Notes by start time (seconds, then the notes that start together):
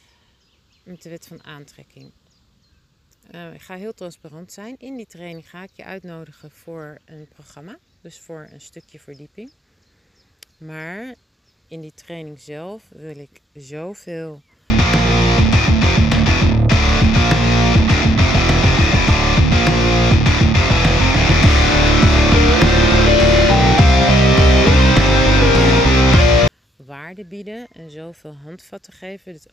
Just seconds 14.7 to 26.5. Already playing: A2
14.78 A#1 A#2 F3 A#3, kick
14.93 snare, open hi-hat
15.38 D1 D2 A2, kick
15.52 D1 D2 A2, kick, open hi-hat
15.67 D1 D2 A2, kick
15.81 F1 F2 C3, kick
15.97 D1 D2 A2, kick
16.11 D1 D2 A2, snare, open hi-hat
16.26 E1 E2 B2, kick
16.40 D1 D2 A2, kick
16.70 D1 D2 A2 D3, kick, open hi-hat
17.00 D1 D2 A2, kick
17.14 A#1 A#2 F3 A#3, kick
17.31 snare, open hi-hat
17.75 D1 D2 A2, kick
17.89 D1 D2 A2, kick, open hi-hat
18.04 D1 D2 A2, kick
18.19 F1 F2 C3, kick
18.34 E1 E2 B2 E3, kick
18.49 snare, open hi-hat
18.63 F1 F2 C3, kick
18.78 D1 D2 A2, kick
18.93 E1 E2 B2, kick
19.08 D1 D2 A2 D3, kick, open hi-hat
19.37 D1 D2 A2, kick
19.52 A#1 A#2 F3 A#3, kick
19.67 snare, open hi-hat
20.11 D1 D2 A2, kick
20.26 D1 D2 A2, kick, open hi-hat
20.41 D1 D2 A2, kick
20.55 F1 F2 C3, kick
20.70 E1 E2 B2 E3, kick
20.84 snare, open hi-hat
21.00 F1 F2 C3
21.14 D1 D2 A2, snare
21.28 E1 E2 B2, snare
21.43 D1 D2 A2 D3 F3 A3 D4 A4 D5, kick, crash
21.73 D1
22.03 D1, kick, crash
22.31 D2 A2 D3 D4 A#4, kick
22.48 F4 C5
22.60 D1 D2 A2 D3, snare, crash
22.91 D1
23.06 F4 D5
23.20 D1, crash
23.49 B1 A#4 G5
23.77 C2 C3 D#3 G3 C4 G4 C5 F5, kick, crash
23.81 C4
24.08 C2 G4 D#5
24.37 C2, kick, crash
24.65 C2 C3 G3 C4 D#4 C5, kick
24.95 G1 C3 G3 C4, snare, crash
25.25 G1
25.44 C#4 A#4
25.54 A#1, crash
25.85 C2
26.12 A#1 A#2 D3 F3 A#3 F4 A#4 D5, kick, crash
26.42 A#1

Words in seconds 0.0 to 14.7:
Met de wet van aantrekking. Uh, ik ga heel transparant zijn. In die training ga ik je uitnodigen voor een programma. Dus voor een stukje verdieping. Maar in die training zelf wil ik zoveel